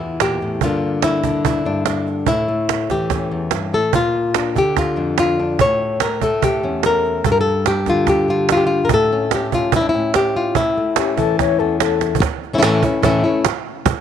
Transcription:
Already playing: E3 E4
0.00 E2
0.20 A#2 G4, cajon slap
0.41 A2, cajon slap
0.61 G2 D3 A#3 F4, cajon bass
0.65 D4
1.02 E4, cajon slap
1.24 D3 D4, cajon bass
1.45 E4, cajon bass
1.65 G2 D4
1.86 D4, cajon slap
2.07 cajon slap
2.26 A2 E4, cajon bass
2.48 A3
2.69 cajon slap
2.90 E3 G4, cajon bass, cajon slap
3.10 C#4, cajon bass, cajon slap
3.31 E2
3.51 G2, cajon slap
3.73 A2 A4, cajon slap
3.93 A#2 F4, cajon bass
4.34 D4, cajon slap
4.55 D3 G4, cajon bass
4.77 F4, cajon bass, cajon slap
4.96 F2 D4
5.18 F4, cajon slap
5.40 D4
5.59 A2 C#5, cajon bass
6.00 A#4, cajon slap
6.21 A3 A4, cajon bass
6.42 G4, cajon bass
6.63 E2 C#4
6.83 A#4, cajon slap
7.05 cajon slap
7.24 G2 A4, cajon bass
7.32 A#4
7.41 A4
7.66 G4, cajon slap
7.86 D3 F4, cajon bass, cajon slap
8.07 G4, cajon bass, cajon slap
8.28 D3 F4
8.49 F4, cajon slap
8.57 G4
8.67 F4, cajon slap
8.85 A#4
8.89 A2, cajon bass
8.94 A4
9.12 C#4
9.31 G4, cajon slap
9.52 C#4 F4, cajon bass
9.72 E4, cajon bass
9.81 D4
9.89 E4
9.94 A2 C#4
10.14 G4, cajon slap
10.36 F4
10.55 A2 E4, cajon bass
10.77 A3
10.96 C#4 G4, cajon slap
11.17 E3 A4, cajon bass
11.39 C#5, cajon bass, cajon slap
11.59 E2 C#4 A4
11.80 A3 A4, cajon slap
12.01 cajon slap
12.15 cajon bass
12.20 muted nylon-string guitar stroke, cajon bass, cajon slap
12.43 cajon slap
12.53 E3 A3 C#4 E4
12.58 E3 A3 C#4 E4
12.62 A2 E3 A3 C#4 E4, cajon slap
12.82 A3 C#4 E4, cajon bass
13.03 A2 E3 A3 C#4 E4, cajon bass
13.24 A3 C#4 E4, cajon slap
13.45 muted nylon-string guitar stroke, cajon slap
13.86 muted nylon-string guitar stroke, cajon bass

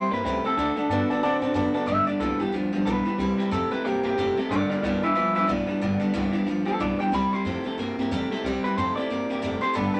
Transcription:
Already playing: G3 C4 E4 G4 C5
0.11 G2 C3 A#3 G4 B4 C5 E5 G5
0.15 C4 E4
0.24 C#2 C3 G3 A3 C4 E4 G4 C5 E5 G5
0.44 C3 A3 E4 G4 A4 C5 G5, muted upright bass stroke
0.48 C4
0.57 D2 D3 A3 D4 F#4 A4 D5 F#5 A5
0.76 D3 A3 F#4 A4 D5 F#5 A5
0.80 D4
0.89 G2 D3 A3 B3 D4 F#4 A4 D5 F#5 A5
1.08 D3 B3 A4 D5 F#5 A5, muted upright bass stroke
1.12 D4 F#4
1.21 A2 D3 A3 C4 D4 D5 F#5 A5
1.25 F#4 A4
1.41 A2 D3 C4 F#4 A4 D5 F#5 A5
1.45 D4
1.54 F#2 D3 A3 B3 D4 F#4 A4 D5 F#5 A5
1.74 D3 B3 D4 F#4 A4 D5 F#5 A5
1.86 G1 G2 D3 G3 B3 D4 G4 E5
2.06 G2 D3 G3 B3 D4 G4 D5
2.19 C2 G2 D3 E3 G3 B3 D4 G4 A4
2.39 G2 E3 G3 B3 D4 G4
2.51 D2 G2 F3 G3 B3 D4
2.56 G4
2.72 D2 G2 F3 B3 D4 G4
2.76 G3
2.85 B1 G2 D3 E3 G3 B3 D4 G4 B4
3.05 G2 E3 G3 B3 D4 G4
3.18 C2 C3 G3 C4 E4 G4
3.38 C3 G3 E4 G4
3.42 C4
3.51 F2 C3 G3 A3 C4 E4 G4 A4
3.71 C3 A3 C4 E4 G4 B4, muted upright bass stroke
3.84 G2 C3 G3 A#3 C4 E4 G4
4.03 G2 C3 A#3 C4 E4 G4
4.17 F1 C3 G3 A3 C4 E4 G4
4.37 C3 A3 C4 E4 G4
4.50 G1 G2 D3 G3 B3 D4 A#4 D5
4.54 G4
4.69 G2 D3 D4 G4 A#4 D5, muted upright bass stroke
4.73 G3 B3
4.83 C2 G2 D3 E3 G3 B3 D4 G4 A#4 D5
5.03 G2 E3 G3 B3 D4 G4 B4 E5, muted upright bass stroke
5.15 D2 G2 F3 G3 B3 D4 G4 B4 E5
5.35 D2 G2 F3 G3 B3 D4 G4 B4 E5
5.47 B1 G2 D3 E3 G3 B3 D4 G4 D5
5.67 G2 E3 G3 B3 D4 G4
5.81 G1 G2 D3 G3 B3 D4 G4
6.00 G2 D3 G3 B3 D4 G4, muted upright bass stroke
6.13 C2 G2 D3 E3 G3 B3 D4 G4
6.32 G2 E3 B3 D4 G4
6.36 G3
6.46 D2 G2 F3 G3 B3 D4
6.51 G4
6.65 D2 G2 F3 G3 B3 D4 G4 A4
6.79 B1 G2 D3 E3 G3 B3 D4 G4 D5
6.98 G2 E3 B3 D4 G4 G5, muted upright bass stroke
7.03 G3
7.12 C2 C3 G3 C4 E4 G4 B5
7.32 C3 G3 C4 E4 G4 C6, muted upright bass stroke
7.45 F2 C3 G3 A3 C4 E4 G4
7.64 C3 A3 C4 E4 G4, muted upright bass stroke
7.77 G2 C3 G3 A#3 C4 E4
7.82 G4
7.97 G2 C3 A#3 E4 G4
8.02 C4
8.11 E2 C3 G3 A3 C4 E4 G4
8.30 C3 A3 E4 G4, muted upright bass stroke
8.36 C4
8.44 C2 C3 G3 C4 E4
8.48 G4
8.64 C3 G3 C4 E4 G4 B4
8.77 F2 C3 G3 A3 C4 E4 G4 C5
8.96 C3 A3 E4 G4 D5
9.00 C4
9.10 G2 C3 G3 A#3 C4 E4 G4
9.29 G2 C3 A#3 C4 E4 G4
9.42 F1 C3 G3 A3 C4 E4 G4
9.61 C3 A3 C4 E4 G4 C5
9.73 G1 G2 D3 G3 B3 D4 G4 A4 D5 G5 B5
9.94 G2 D3 B3 D4 G4 B4 D5 G5 B5, muted upright bass stroke

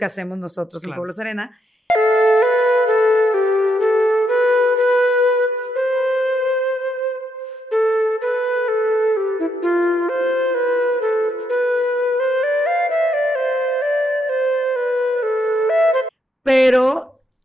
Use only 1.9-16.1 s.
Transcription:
1.95 A4
2.42 B4
2.87 A4
3.34 G4
3.81 A4
4.29 B4
4.77 B4
5.75 C5
7.71 A4
8.21 B4
8.68 A4
9.17 G4
9.40 E4
9.62 F4
10.09 C5
10.54 B4
11.02 A4
11.49 B4
12.20 C5
12.43 D5
12.66 F5
12.90 E5
13.13 D5
13.35 C5
13.82 D5
14.29 C5
14.76 B4
15.23 A4
15.70 E5
15.94 C5

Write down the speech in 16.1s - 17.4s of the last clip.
Pero